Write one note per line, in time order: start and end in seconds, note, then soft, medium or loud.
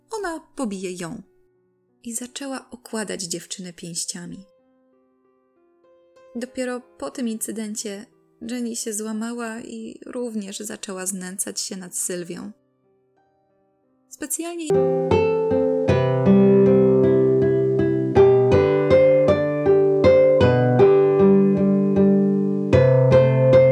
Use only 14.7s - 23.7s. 14.70 15.84 E3 medium
14.70 15.11 G4 medium
14.74 15.50 C4 soft
15.11 15.88 A4 medium
15.51 15.84 C4 soft
15.88 18.10 C3 medium
15.88 18.15 B4 medium
16.26 18.52 G3 medium
16.66 18.11 C4 soft
17.03 17.40 E4 soft
17.42 17.78 E4 soft
17.79 18.11 E4 soft
18.15 18.53 B2 medium
18.15 19.29 G4 medium
18.52 20.78 D3 medium
18.52 18.90 B4 medium
18.90 19.28 C5 medium
19.28 20.03 D5 medium
19.66 20.37 G4 soft
20.04 20.40 C5 medium
20.40 20.80 B2 medium
20.40 21.56 B4 medium
20.79 22.73 D3 medium
20.79 22.33 G4 medium
21.19 21.55 G3 soft
21.57 21.95 G3 soft
21.96 22.73 G3 soft
22.73 23.72 C3 medium
22.73 23.12 B4 loud
23.11 23.72 A3 medium
23.11 23.51 C5 medium
23.53 23.72 C5 medium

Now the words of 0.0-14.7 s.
ona pobije ją. I zaczęła okładać dziewczynę pięściami. Dopiero po tym incydencie Jenny się złamała i również zaczęła znęcać się nad Sylwią. Specjalnie